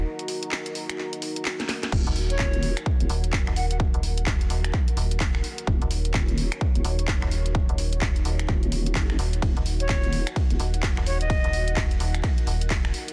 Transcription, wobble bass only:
X:1
M:4/4
L:1/16
Q:"Swing 16ths" 1/4=128
K:Ebm
V:1 name="Wobble bass" clef=bass
z16 | E,,, z3 E,,,3 z2 E,,, z6 | z16 | E,,, z3 E,,,3 z2 E,,, z6 |
z8 E,,,2 E,,,2 G,,,2 z2 | E,,, z3 E,,,3 z2 E,,, z6 | z16 |]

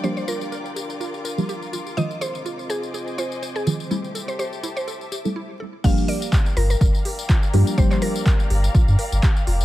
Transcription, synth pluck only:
X:1
M:4/4
L:1/16
Q:"Swing 16ths" 1/4=124
K:Gm
V:1 name="Synth pluck"
c c B6 z8 | e z c4 _A z3 c z2 A z2 | z3 c c z2 c3 z6 | f z d4 B B z8 |
c c B6 z8 |]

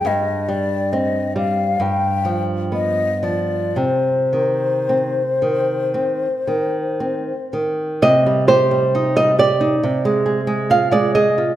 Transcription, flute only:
X:1
M:4/4
L:1/8
Q:1/4=66
K:Cm
V:1 name="Flute"
e d e f g z e d | c6- c z | z8 |]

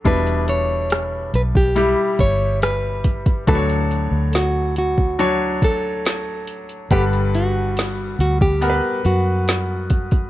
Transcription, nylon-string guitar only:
X:1
M:4/4
L:1/16
Q:1/4=70
K:Edor
V:1 name="Nylon-string guitar"
B2 c4 B G3 c2 B4 | A4 F2 F4 A6 | G2 F4 F G3 F6 |]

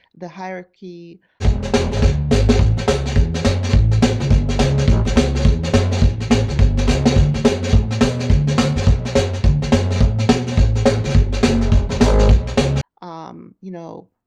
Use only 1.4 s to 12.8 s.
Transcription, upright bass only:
X:1
M:4/4
L:1/8
Q:"Swing" 1/4=210
K:Amix
V:1 name="Upright bass" clef=bass
E,,,2 E,,, ^G,,, D,,2 G,,,2 | A,,, A,,, C,,2 E,,2 F,,2 | A,,,2 A,,, C,, G,,,2 C,,2 | A,,, A,,, C,,2 E,,2 F,,2 |
A,,,2 A,,, C,, G,,,2 C,,2 | D,, D,, F,,2 A,,2 B,,2 | D,,2 D,, F,, B,,,2 F,,2 | D,, D,, F,,2 A,,2 B,,2 |
A,,,2 A,,, C,, G,,,2 F,,,2 | E,,, E,,, ^G,,,2 B,,,2 C,,2 |]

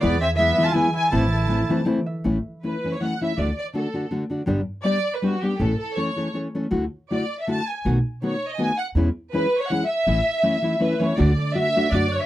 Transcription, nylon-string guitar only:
X:1
M:3/4
L:1/8
Q:"Swing" 1/4=162
K:Am
V:1 name="Nylon-string guitar"
[E,,B,,E,^G,B,E] z [E,G,B,E] [E,G,B,E] [E,G,B,E] z | [A,,E,A,CE] z [E,A,CE] [E,A,CE] [E,A,CE] z | [K:A] [A,,E,A,CE] z [E,A,CE] [E,A,CE] [E,A,CE] [E,A,CE] | [D,A,DF] z [D,A,DF] [D,A,DF] [D,A,DF] [D,A,DF] |
[=G,,D,=G,B,D=G] z [G,B,DG] z [G,B,DG] [G,B,DG] | [A,,E,A,CA] z [E,A,CA] [E,A,CA] [E,A,CA] [E,A,CA] | [D,A,EF] z [D,A,EF] z [D,A,EF] z | [B,,^D,A,B,F] z [D,A,B,F] z [D,A,B,F] z |
[E,,B,,E,G,CE] z [E,G,CE] z [E,G,CE] z | [A,,E,A,CE] z [E,A,CE] [E,A,CE] [E,A,CE] [E,A,CE] | [K:D] [D,A,DF] z [D,A,DF] [D,A,DF] [D,A,DF] z |]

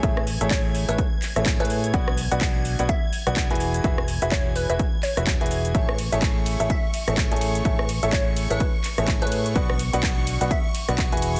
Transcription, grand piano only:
X:1
M:4/4
L:1/16
Q:"Swing 16ths" 1/4=126
K:A
V:1 name="Grand piano"
[A,EGAce] z2 [A,EGAce]4 [A,EGAce] z3 [A,EGAce]2 [A,EGAcg]3 | [B,,DFBdf] z2 [B,,DFBdf]4 [B,,DFBdf] z3 [B,,DFBdf]2 [E,EFGBg]3 | [E,EFGBe] z2 [E,EFGBe]4 [E,EFGBe] z3 [E,EFGBe]2 [E,EFGBg]3 | [A,EGAce] z2 [A,EGAce]4 [A,EGAce] z3 [A,EGAce]2 [A,EGAcg]3 |
[A,EGAce] z2 [A,EGAce]4 [A,EGAce] z3 [A,EGAce]2 [A,EGAcg]3 | [B,,DFBdf] z2 [B,,DFBdf]4 [B,,DFBdf] z3 [B,,DFBdf]2 [E,EFGBg]3 |]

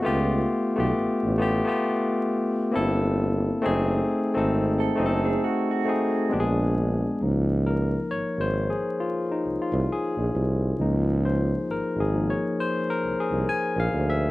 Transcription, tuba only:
X:1
M:4/4
L:1/16
Q:"Swing 16ths" 1/4=67
K:Gblyd
V:1 name="Tuba" clef=bass
D,,2 z _C,, =A,,, A,,,2 z4 z =G,,,4 | G,,,2 z A,,,3 G,,,2 z4 B,,,4 | D,,4 A,,, A,,,2 z3 C,, C,, z B,,, C,,2 | D,,4 A,,, A,,,2 z3 C,, C,, z B,,, =D,,2 |]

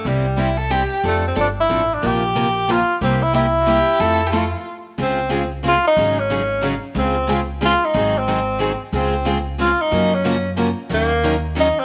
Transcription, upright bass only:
X:1
M:3/4
L:1/8
Q:"Swing" 1/4=182
K:F
V:1 name="Upright bass" clef=bass
C,,6 | F,,2 G,,,2 A,,,2 | B,,,6 | C,,6 |
F,,4 z2 | [K:Db] D,,6 | A,,,6 | D,,6 |
A,,,6 | D,,6 | G,,6 | E,,6 |]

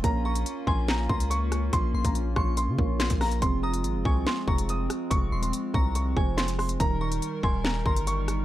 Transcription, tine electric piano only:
X:1
M:4/4
L:1/8
Q:1/4=142
K:Fm
V:1 name="Tine electric piano"
[B,Bdf]8- | [B,Bdf]4- [B,Bdf] [B,Bdf]3 | [F,CFA]8- | [F,CFA]4- [F,CFA] [F,FAc]3 |
[E,G,EB]8 |]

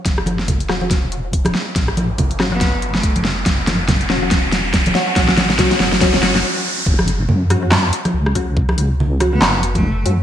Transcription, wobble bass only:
X:1
M:4/4
L:1/8
Q:"Swing 16ths" 1/4=141
K:F#phr
V:1 name="Wobble bass" clef=bass
F,,,3 E,,,4 z | A,,,2 G,,,4 F,,,2 | F,,,3 E,,,4 z | A,,,2 z F,,,2 F,,, z2 |
F,,,2 F,,3 z C,,2- | C,,4 F,,,3 F,, |]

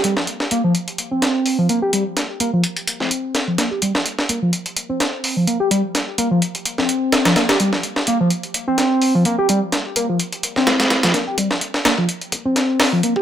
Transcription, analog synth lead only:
X:1
M:4/4
L:1/16
Q:"Swing 16ths" 1/4=127
K:Gm
V:1 name="Analog synth lead"
G, z3 B, F, z3 C4 F, B, G | G, z3 B, F, z3 C4 F, B, G | G, z3 B, F, z3 C4 F, B, G | G, z3 B, F, z3 C4 F, B, G |
G, z3 B, F, z3 C4 F, B, G | G, z3 B, F, z3 C4 F, B, G | G, z3 B, F, z3 C4 F, B, G |]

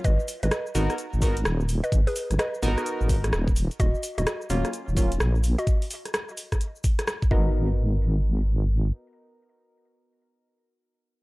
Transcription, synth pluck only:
X:1
M:4/4
L:1/16
Q:"Swing 16ths" 1/4=128
K:G#m
V:1 name="Synth pluck"
[Bd]2 z [Bd]2 z8 z2 [Bd] | z [GB]2 z [Bd]2 z8 z2 | [Fd]2 z [Fd]2 z8 z2 [Fd] | z12 z2 d2- |
d16- | d16 |]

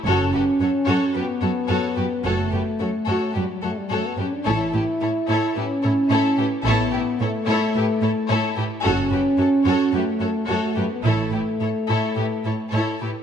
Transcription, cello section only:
X:1
M:4/4
L:1/8
Q:1/4=109
K:Amix
V:1 name="Cello section" clef=bass
F,, F,, F,, F,, F,, F,, F,, F,, | F,, F,, F,, F,, F,, F,, F,, F,, | A,, A,, A,, A,, A,, A,, A,, A,, | A,, A,, A,, A,, A,, A,, A,, A,, |
F,, F,, F,, F,, F,, F,, F,, F,, | A,, A,, A,, A,, A,, A,, A,, A,, |]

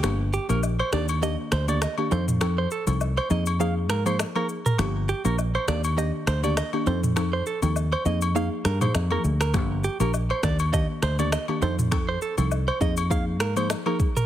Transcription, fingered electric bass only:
X:1
M:4/4
L:1/16
Q:"Swing 16ths" 1/4=101
K:Eb
V:1 name="Fingered electric bass" clef=bass
G,,,3 B,,,3 E,,4 D,,3 z F,,2- | F,,3 C,,3 F,,4 A,,3 z3 | G,,,3 B,,,3 E,,4 D,,3 z F,,2- | F,,3 E,,3 F,,4 G,,2 F,,2 D,,2 |
G,,,3 B,,,3 E,,4 D,,3 z F,,2- | F,,3 C,,3 F,,4 A,,3 z3 |]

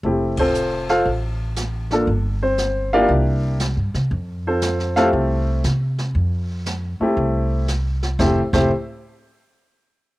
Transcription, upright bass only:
X:1
M:4/4
L:1/8
Q:"Swing" 1/4=118
K:F
V:1 name="Upright bass" clef=bass
F,,,4 A,,,4 | G,,,4 C,,2- (3C,, G,, C, | F,,4 C,,2 C,2 | F,,3 z C,,4 |
F,,, F,,, z6 |]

